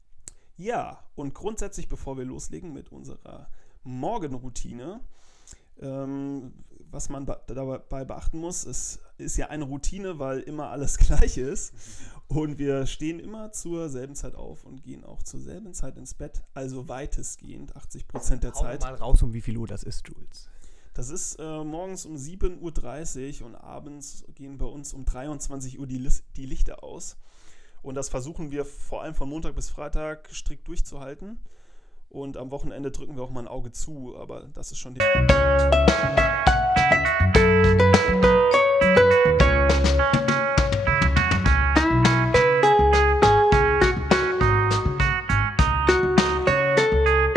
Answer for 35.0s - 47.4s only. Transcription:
35.00 35.18 F#4 medium
35.00 35.13 C#5 medium
35.00 closed hi-hat medium
35.15 35.26 B1 medium
35.29 35.86 C#2 loud
35.29 35.66 C#4 medium
35.29 35.70 C#5 loud
35.29 35.71 C#5 medium
35.29 kick loud
35.29 closed hi-hat medium
35.58 closed hi-hat medium
35.72 36.16 E5 loud
35.72 36.14 E5 medium
35.88 36.07 C#4 medium
35.88 snare loud
35.88 closed hi-hat medium
36.03 36.26 C#3 medium
36.17 36.55 C#4 medium
36.17 36.30 E5 medium
36.17 36.25 E5 medium
36.17 kick medium
36.17 closed hi-hat medium
36.47 36.88 F#5 medium
36.47 36.91 F#5 loud
36.47 kick loud
36.47 closed hi-hat medium
36.76 36.88 C#3 medium
36.76 36.94 E4 medium
36.76 snare soft
36.76 closed hi-hat medium
36.90 37.02 C#2 medium
36.90 37.18 E5 medium
37.05 37.24 F#4 medium
37.05 closed hi-hat medium
37.20 37.31 F#2 medium
37.34 37.92 F#2 medium
37.34 37.72 E4 medium
37.34 37.76 A4 medium
37.34 37.80 A4 loud
37.34 kick loud
37.34 closed hi-hat medium
37.64 kick medium
37.64 closed hi-hat medium
37.79 38.19 B4 medium
37.79 38.23 B4 medium
37.93 38.12 E4 medium
37.93 snare loud
37.93 closed hi-hat medium
38.08 38.31 F#3 medium
38.23 38.60 D#4 medium
38.23 38.50 B4 medium
38.23 38.53 B4 medium
38.23 kick medium
38.23 closed hi-hat soft
38.51 38.93 C#5 medium
38.51 38.97 C#5 medium
38.51 closed hi-hat medium
38.81 38.93 F#3 medium
38.81 39.00 E4 medium
38.81 closed hi-hat medium
38.95 39.07 F#2 medium
38.95 39.36 B4 medium
38.95 39.40 B4 loud
39.11 39.29 F#4 medium
39.11 closed hi-hat medium
39.25 39.37 D#2 medium
39.39 39.97 C#2 loud
39.39 39.77 C#4 medium
39.39 40.82 C#5 medium
39.39 40.83 C#5 medium
39.39 kick loud
39.39 closed hi-hat medium
39.69 snare medium
39.84 snare soft
39.99 40.18 C#4 medium
40.13 40.36 C#3 medium
40.13 high tom medium
40.28 40.65 C#4 medium
40.28 high tom medium
40.57 kick loud
40.57 mid tom medium
40.72 mid tom medium
40.87 40.99 C#3 medium
40.87 41.06 E4 medium
41.02 41.13 C#2 medium
41.02 floor tom medium
41.16 41.35 F#4 medium
41.16 floor tom medium
41.31 41.43 F#2 medium
41.31 floor tom medium
41.45 41.80 C#2 medium
41.45 41.83 C#4 medium
41.45 kick medium
41.45 closed hi-hat medium
41.76 42.37 E4 medium
41.76 snare soft
41.76 closed hi-hat medium
41.90 42.24 B1 medium
42.04 42.23 C#4 medium
42.04 snare medium
42.04 closed hi-hat medium
42.34 42.69 C#3 medium
42.34 42.72 E4 medium
42.34 42.63 B4 medium
42.34 snare soft
42.34 closed hi-hat medium
42.63 43.22 G#4 medium
42.63 closed hi-hat medium
42.79 43.13 C#2 medium
42.93 43.12 G#4 medium
42.93 snare soft
42.93 closed hi-hat medium
43.23 43.34 G#1 medium
43.23 43.41 C#4 medium
43.23 43.83 G#4 loud
43.23 snare soft
43.23 closed hi-hat medium
43.52 43.75 C#2 medium
43.52 43.90 C#4 medium
43.52 kick medium
43.52 closed hi-hat medium
43.81 43.89 F#4 medium
43.81 kick medium
43.81 snare soft
43.81 closed hi-hat medium
43.97 44.19 C#2 medium
44.11 44.30 C#4 medium
44.11 44.96 F#4 medium
44.11 snare medium
44.11 closed hi-hat medium
44.41 44.75 G#1 medium
44.41 44.78 D#4 medium
44.41 kick medium
44.41 closed hi-hat medium
44.71 snare soft
44.71 closed hi-hat medium
44.85 45.08 C#3 medium
45.00 45.18 F#4 medium
45.00 kick medium
45.00 closed hi-hat medium
45.29 45.41 G#1 medium
45.29 45.48 C#4 medium
45.29 closed hi-hat medium
45.59 45.93 C#2 medium
45.59 45.96 D#4 medium
45.59 kick loud
45.59 closed hi-hat medium
45.88 46.49 F#4 medium
45.88 snare soft
45.88 closed hi-hat medium
46.03 46.37 C#2 medium
46.18 46.36 D#4 medium
46.18 snare loud
46.18 closed hi-hat medium
46.47 46.82 C#3 medium
46.47 46.85 F#4 medium
46.47 46.78 C#5 medium
46.47 closed hi-hat medium
46.77 47.32 A4 medium
46.77 snare soft
46.77 closed hi-hat medium
46.92 47.26 C#2 medium
47.06 47.25 G#4 medium
47.06 closed hi-hat medium

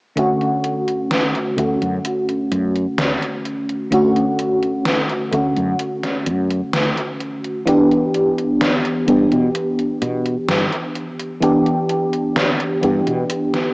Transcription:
0.16 1.52 D3 medium
0.16 1.52 A3 medium
0.16 1.53 C#4 medium
0.16 1.53 F#4 loud
0.16 closed hi-hat medium
0.41 closed hi-hat soft
0.64 closed hi-hat medium
0.88 closed hi-hat soft
1.11 snare loud
1.11 closed hi-hat medium
1.35 closed hi-hat soft
1.56 1.74 D2 medium
1.56 3.86 D3 medium
1.56 3.86 A3 medium
1.56 3.87 C#4 medium
1.56 3.87 F#4 medium
1.56 closed hi-hat medium
1.81 1.98 F#2 medium
1.81 closed hi-hat soft
2.05 closed hi-hat medium
2.29 closed hi-hat soft
2.51 2.85 F#2 medium
2.51 closed hi-hat medium
2.75 closed hi-hat soft
2.98 3.15 D2 medium
2.98 snare loud
2.98 closed hi-hat medium
3.22 closed hi-hat soft
3.45 closed hi-hat soft
3.69 closed hi-hat soft
3.90 5.26 D3 medium
3.90 5.27 A3 medium
3.90 5.27 C#4 medium
3.90 5.28 F#4 loud
3.90 closed hi-hat medium
4.16 closed hi-hat soft
4.39 closed hi-hat medium
4.63 closed hi-hat soft
4.85 snare loud
4.85 closed hi-hat medium
5.09 closed hi-hat soft
5.31 5.50 D2 medium
5.31 7.61 D3 medium
5.31 7.62 A3 medium
5.31 7.62 C#4 medium
5.31 7.62 F#4 medium
5.31 closed hi-hat medium
5.56 5.73 F#2 medium
5.56 closed hi-hat soft
5.79 closed hi-hat medium
6.03 snare soft
6.03 closed hi-hat soft
6.26 6.60 F#2 medium
6.26 closed hi-hat medium
6.50 closed hi-hat soft
6.73 6.90 D2 medium
6.73 snare loud
6.73 closed hi-hat medium
6.97 closed hi-hat soft
7.20 closed hi-hat soft
7.44 closed hi-hat soft
7.66 9.01 E3 medium
7.66 9.02 B3 medium
7.66 9.03 D4 medium
7.66 9.03 G4 loud
7.66 closed hi-hat medium
7.91 closed hi-hat soft
8.14 closed hi-hat medium
8.38 closed hi-hat soft
8.61 snare loud
8.61 closed hi-hat medium
8.85 closed hi-hat soft
9.06 9.25 G2 medium
9.06 11.36 E3 medium
9.06 11.37 B3 medium
9.06 11.37 D4 medium
9.06 11.38 G4 medium
9.06 closed hi-hat medium
9.32 9.48 B2 medium
9.32 closed hi-hat soft
9.55 closed hi-hat medium
9.79 closed hi-hat soft
10.02 10.35 B2 medium
10.02 closed hi-hat medium
10.26 closed hi-hat soft
10.49 10.65 G2 medium
10.49 snare loud
10.49 closed hi-hat medium
10.72 closed hi-hat soft
10.95 closed hi-hat soft
11.20 closed hi-hat soft
11.41 12.77 E3 loud
11.41 12.77 B3 medium
11.41 12.78 D4 medium
11.41 12.78 G4 loud
11.41 closed hi-hat medium
11.66 closed hi-hat soft
11.89 closed hi-hat medium
12.13 closed hi-hat soft
12.36 snare loud
12.36 closed hi-hat medium
12.60 closed hi-hat soft
12.81 13.00 G2 medium
12.81 13.73 E3 medium
12.81 13.73 B3 medium
12.81 13.73 D4 medium
12.81 13.73 G4 medium
12.81 closed hi-hat medium
13.07 13.23 B2 medium
13.07 closed hi-hat soft
13.30 closed hi-hat medium
13.54 snare soft
13.54 closed hi-hat soft

